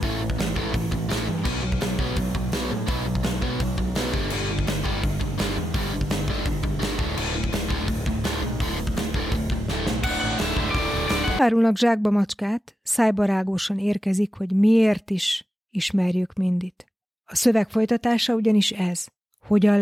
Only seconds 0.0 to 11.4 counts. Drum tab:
CC |----------------|x---------------|----------------|x---------------|
HH |o---o---o---o---|----o---o---o---|o---o---o---o---|----o---o---o---|
SD |----o-------o---|----o-------o---|----o-------o---|----o-------o---|
BD |o--o--o-o-o-----|o--o--o-o-o-----|o--o--o-o-o---o-|---o--o-o-o-----|

CC |----------------|x---------------|----------------|x---------------|
HH |o---o---o---o---|----o---o---o---|o---o---o-------|----o---o---o---|
SD |----o-------o---|----o-------o---|----o-------o-o-|----o-------o---|
BD |o--o--o-o-o---o-|---o--o-o-o-----|o--o--o-o-o-----|o-----o-o-----o-|